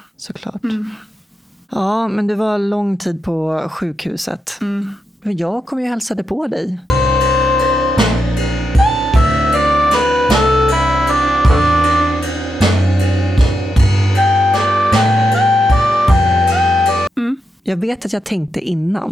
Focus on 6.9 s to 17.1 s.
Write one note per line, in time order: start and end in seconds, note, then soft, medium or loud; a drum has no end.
6.90 7.94 C2 medium
6.90 9.11 E3 medium
6.90 9.11 C4 medium
6.90 9.11 D4 medium
6.90 9.11 A#4 medium
6.90 8.35 C5 loud
7.20 ride medium
7.59 ride medium
7.97 9.10 A#1 loud
7.97 snare loud
7.97 ride medium
8.36 ride medium
8.75 kick medium
8.75 ride medium
8.80 9.19 A5 loud
9.12 10.26 D2 loud
9.12 13.72 E3 medium
9.12 13.72 C4 medium
9.12 13.72 D4 medium
9.12 13.72 F#4 medium
9.12 kick loud
9.12 ride medium
9.17 9.57 E5 medium
9.52 9.97 D5 loud
9.52 ride medium
9.91 snare soft
9.91 ride medium
9.95 10.31 B4 loud
10.29 11.42 C2 loud
10.29 snare loud
10.29 ride medium
10.34 10.69 A4 loud
10.68 ride medium
10.72 11.13 E4 loud
11.07 ride medium
11.11 11.46 D4 loud
11.45 12.57 E2 medium
11.45 kick loud
11.45 ride medium
11.50 11.58 A3 medium
11.50 11.56 B3 medium
11.50 12.22 D4 loud
11.83 ride medium
12.22 ride medium
12.60 13.73 F#2 medium
12.60 snare loud
12.60 ride medium
12.99 ride medium
13.37 kick medium
13.37 snare soft
13.37 ride medium
13.76 14.89 G2 medium
13.76 17.07 G3 medium
13.76 17.07 B3 medium
13.76 17.07 F4 medium
13.76 17.07 A4 medium
13.76 kick loud
13.76 ride medium
14.15 14.58 G5 loud
14.15 ride medium
14.53 14.98 D5 medium
14.53 snare soft
14.53 ride medium
14.92 16.05 A2 loud
14.92 snare loud
14.92 ride medium
14.97 15.32 G5 medium
15.31 15.75 G5 loud
15.31 ride medium
15.69 kick medium
15.69 ride medium
15.74 16.13 D5 loud
16.08 17.07 F2 medium
16.08 16.48 G5 medium
16.08 kick loud
16.08 ride medium
16.47 ride medium
16.52 16.92 G5 medium
16.85 ride medium
16.90 17.07 D5 medium